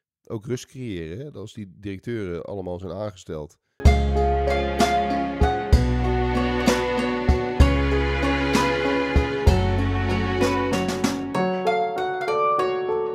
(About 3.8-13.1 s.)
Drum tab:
RD |x-x-x-x-x-x-|x-x-x-x-x-x-|x-x-x-x-x-x-|x-x-x-------|
SD |------o-----|------o-----|------o-----|------o-ooo-|
BD |o---------o-|o---------o-|o---------o-|o-----------|

RD |------------|
SD |------------|
BD |------------|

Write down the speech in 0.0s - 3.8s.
ook rust creëren. Als die directeuren allemaal zijn aangesteld,